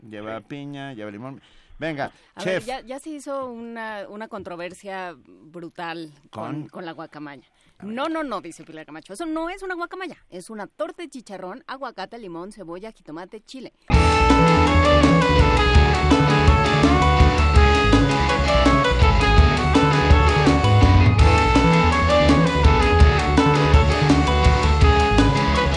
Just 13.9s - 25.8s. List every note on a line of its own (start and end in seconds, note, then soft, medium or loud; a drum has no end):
13.90 14.09 E2 medium
13.90 14.16 E3 medium
13.90 14.16 B3 medium
13.90 15.74 D4 medium
13.90 14.16 D4 loud
13.90 14.17 G#4 loud
13.90 14.29 A4 loud
13.90 kick loud
13.90 crash loud
13.94 14.69 A4 loud
14.12 ride medium
14.20 14.35 B1 medium
14.30 14.66 B4 medium
14.30 snare loud
14.30 ride loud
14.39 14.54 E3 medium
14.46 14.71 E3 medium
14.46 14.71 B3 medium
14.46 14.70 D4 medium
14.46 14.70 G#4 loud
14.46 snare soft
14.46 ride medium
14.56 14.64 E2 medium
14.67 14.84 C#5 medium
14.67 14.87 C#5 loud
14.67 ride loud
14.74 14.82 E2 medium
14.83 15.07 E3 medium
14.83 15.07 B3 medium
14.83 15.07 D4 medium
14.83 15.07 G#4 loud
14.83 15.02 D5 loud
14.83 15.21 D5 medium
14.83 ride medium
14.92 15.07 D2 medium
15.01 15.23 C#5 loud
15.01 snare loud
15.01 ride loud
15.11 15.18 E3 medium
15.21 15.43 B4 loud
15.21 15.57 B4 medium
15.21 snare soft
15.21 ride medium
15.29 15.44 D2 loud
15.36 15.61 E3 medium
15.36 15.61 B3 medium
15.36 15.61 D4 loud
15.36 15.61 G#4 loud
15.36 kick loud
15.36 snare soft
15.36 ride loud
15.41 15.57 A4 loud
15.48 15.55 B1 medium
15.57 15.75 G#4 medium
15.57 15.95 G#4 loud
15.57 ride medium
15.66 15.73 B1 medium
15.74 15.90 D2 loud
15.74 15.97 F#3 medium
15.74 15.97 A3 medium
15.74 15.98 D4 medium
15.74 15.98 F#4 loud
15.74 16.11 A4 medium
15.74 kick loud
15.74 ride loud
15.94 16.13 F#4 loud
15.94 ride medium
16.03 16.10 D2 medium
16.11 16.28 A4 loud
16.11 16.47 B4 medium
16.11 snare loud
16.11 ride loud
16.20 16.35 D3 medium
16.28 16.52 F#3 medium
16.28 16.52 A3 medium
16.28 16.52 D4 medium
16.28 16.52 F#4 loud
16.28 16.50 G#4 loud
16.28 ride medium
16.38 16.53 D2 medium
16.47 16.66 A4 medium
16.47 16.65 C#5 medium
16.47 kick loud
16.47 ride loud
16.57 16.64 D2 medium
16.64 16.89 F#3 medium
16.64 16.88 A3 medium
16.64 16.88 D4 loud
16.64 16.88 F#4 loud
16.64 16.83 G#4 medium
16.64 17.02 D5 medium
16.64 snare soft
16.64 ride medium
16.73 16.81 D3 medium
16.82 16.98 D2 loud
16.82 17.34 F#4 loud
16.82 snare loud
16.82 ride loud
17.00 17.16 D2 loud
17.00 17.38 B4 medium
17.00 ride medium
17.17 17.27 D2 loud
17.17 17.42 F#3 medium
17.17 17.42 A3 loud
17.17 17.42 D4 loud
17.17 17.42 F#4 loud
17.17 kick loud
17.17 snare soft
17.17 ride loud
17.38 17.56 D2 medium
17.38 17.57 A4 medium
17.38 ride medium
17.53 17.71 C#2 loud
17.53 17.78 E3 medium
17.53 17.78 G#3 medium
17.53 17.78 C#4 medium
17.53 17.79 G#4 loud
17.53 17.99 G#4 loud
17.53 17.92 G#4 loud
17.53 kick loud
17.53 ride loud
17.75 snare soft
17.75 ride medium
17.84 17.99 G#1 medium
17.92 18.28 B4 medium
17.92 snare loud
17.92 ride loud
18.02 18.17 C#3 medium
18.09 18.34 E3 medium
18.09 18.33 G#3 medium
18.09 18.33 C#4 loud
18.09 18.33 G#4 loud
18.09 ride medium
18.19 18.27 C#2 medium
18.28 18.36 B4 medium
18.28 18.47 C#5 medium
18.28 ride loud
18.38 18.46 C#2 medium
18.44 18.70 E3 medium
18.44 18.70 G#3 medium
18.44 18.69 C#4 medium
18.44 18.69 G#4 medium
18.44 18.64 D5 loud
18.44 18.83 E5 medium
18.44 ride medium
18.54 18.70 B1 medium
18.65 18.82 C#5 loud
18.65 snare loud
18.65 ride loud
18.73 18.81 C#3 medium
18.84 19.20 B4 medium
18.84 18.92 B4 loud
18.84 ride medium
18.90 19.06 B1 medium
18.99 19.24 E3 medium
18.99 19.24 G#3 medium
18.99 19.24 C#4 medium
18.99 19.24 G#4 loud
18.99 19.10 A4 loud
18.99 kick loud
18.99 ride loud
19.09 19.17 G#1 medium
19.20 19.38 G#4 medium
19.20 19.54 G#4 loud
19.20 snare soft
19.20 ride medium
19.26 19.34 G#1 medium
19.36 19.53 D2 loud
19.36 19.60 F#3 medium
19.36 19.60 B3 loud
19.36 19.60 D4 loud
19.36 19.60 F#4 loud
19.36 19.74 A4 loud
19.36 kick loud
19.36 ride loud
19.57 19.76 F#4 medium
19.57 ride medium
19.64 19.72 D2 medium
19.74 19.94 A4 medium
19.74 20.09 B4 medium
19.74 snare loud
19.74 ride loud
19.82 19.98 D3 medium
19.91 20.15 F#3 medium
19.91 20.15 B3 medium
19.91 20.15 D4 loud
19.91 20.15 F#4 loud
19.91 20.14 G#4 medium
19.91 snare soft
19.91 ride medium
20.01 20.16 D2 medium
20.10 20.30 A4 medium
20.10 20.29 C#5 medium
20.10 kick loud
20.10 ride loud
20.19 20.26 D2 medium
20.27 20.52 F#3 medium
20.27 20.51 B3 medium
20.27 20.51 D4 medium
20.27 20.51 F#4 loud
20.27 20.47 G#4 medium
20.27 20.64 D5 medium
20.27 ride medium
20.36 20.44 D3 medium
20.46 20.61 D2 loud
20.46 21.00 F#4 medium
20.46 snare loud
20.46 ride loud
20.63 20.80 G#2 medium
20.63 21.00 B4 medium
20.63 ride medium
20.81 20.98 F#2 medium
20.81 21.05 F#3 medium
20.81 21.05 B3 loud
20.81 21.06 D4 loud
20.81 21.06 F#4 loud
20.81 kick loud
20.81 snare medium
20.95 21.19 E2 medium
20.95 kick medium
21.01 21.18 G#4 medium
21.06 floor tom loud
21.18 21.34 E2 medium
21.18 21.42 E3 medium
21.18 21.42 B3 medium
21.18 21.42 D4 medium
21.18 21.43 G#4 medium
21.18 21.55 A4 loud
21.18 21.88 A4 loud
21.18 kick loud
21.18 crash loud
21.18 ride loud
21.38 ride medium
21.45 21.61 B1 medium
21.55 21.91 B4 medium
21.55 snare loud
21.55 ride loud
21.64 21.79 E3 medium
21.72 21.97 E3 medium
21.72 21.96 B3 medium
21.72 21.96 D4 medium
21.72 21.96 G#4 loud
21.72 ride medium
21.83 21.90 E2 medium
21.92 22.11 C#5 loud
21.92 22.10 C#5 medium
21.92 snare soft
21.92 ride loud
22.02 22.09 E2 medium
22.09 22.33 E3 medium
22.09 22.33 B3 medium
22.09 22.33 D4 medium
22.09 22.32 G#4 loud
22.09 22.31 D5 loud
22.09 22.46 D5 medium
22.09 ride medium
22.20 22.35 D2 medium
22.29 22.47 C#5 loud
22.29 snare loud
22.29 ride loud
22.37 22.45 E3 medium
22.45 22.65 B4 medium
22.45 22.82 B4 medium
22.45 snare soft
22.45 ride medium
22.55 22.70 D2 medium
22.64 22.87 E3 medium
22.64 22.88 B3 medium
22.64 22.88 D4 medium
22.64 22.88 G#4 medium
22.64 22.82 A4 loud
22.64 kick loud
22.64 ride loud
22.73 22.81 B1 medium
22.80 23.20 G#4 loud
22.80 23.01 G#4 medium
22.80 snare soft
22.80 ride medium
22.92 22.99 E2 medium
22.99 23.16 D2 loud
22.99 23.23 F#3 medium
22.99 23.24 A3 medium
22.99 23.24 D4 loud
22.99 23.24 F#4 loud
22.99 23.37 A4 loud
22.99 kick loud
22.99 ride loud
23.19 23.37 F#4 medium
23.19 ride medium
23.27 23.35 D2 medium
23.37 23.57 A4 medium
23.37 23.73 B4 medium
23.37 snare loud
23.37 ride loud
23.46 23.61 D3 medium
23.54 23.78 F#3 medium
23.54 23.79 A3 loud
23.54 23.78 D4 loud
23.54 23.78 F#4 loud
23.54 23.73 G#4 medium
23.54 snare soft
23.54 ride medium
23.64 23.79 D2 medium
23.74 23.82 A4 medium
23.74 23.92 C#5 medium
23.74 kick loud
23.74 ride loud
23.82 23.90 D2 medium
23.90 24.15 F#3 medium
23.90 24.15 A3 medium
23.90 24.14 D4 loud
23.90 24.14 F#4 medium
23.90 24.12 G#4 medium
23.90 24.27 D5 medium
23.90 ride medium
24.01 24.09 D3 medium
24.09 24.25 D2 loud
24.09 24.64 F#4 medium
24.09 snare loud
24.09 ride loud
24.27 24.43 D2 medium
24.27 24.64 B4 medium
24.27 ride medium
24.43 24.53 D2 loud
24.43 24.68 F#3 medium
24.43 24.68 A3 medium
24.43 24.68 D4 loud
24.43 24.68 F#4 loud
24.43 kick loud
24.43 ride loud
24.63 24.82 D2 medium
24.63 24.83 A4 medium
24.63 ride medium
24.81 24.98 C#2 loud
24.81 25.05 E3 medium
24.81 25.05 G#3 loud
24.81 25.05 C#4 loud
24.81 25.06 G#4 loud
24.81 25.19 G#4 medium
24.81 25.26 G#4 loud
24.81 kick loud
24.81 ride loud
25.00 ride medium
25.11 25.26 G#1 medium
25.18 25.54 B4 medium
25.18 snare loud
25.18 ride loud
25.28 25.43 C#3 loud
25.36 25.60 E3 medium
25.36 25.60 G#3 loud
25.36 25.60 C#4 loud
25.36 25.60 G#4 loud
25.36 ride medium
25.47 25.54 C#2 medium
25.55 25.65 B4 medium
25.55 25.72 C#5 medium
25.55 ride loud
25.65 25.72 C#2 medium
25.72 25.76 E3 medium
25.72 25.76 G#3 medium
25.72 25.76 C#4 medium
25.72 25.76 G#4 medium
25.72 25.76 E5 medium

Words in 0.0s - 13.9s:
Lleva piña, lleva limón. Venga, A ver, chef, ya, ya se hizo una, una controversia brutal ¿Con? con, con la guacamaya. No, no, no, dice Pilar Camacho. Eso no es una guacamaya. Es una torta de chicharrón, aguacate, limón, cebolla, jitomate, chile.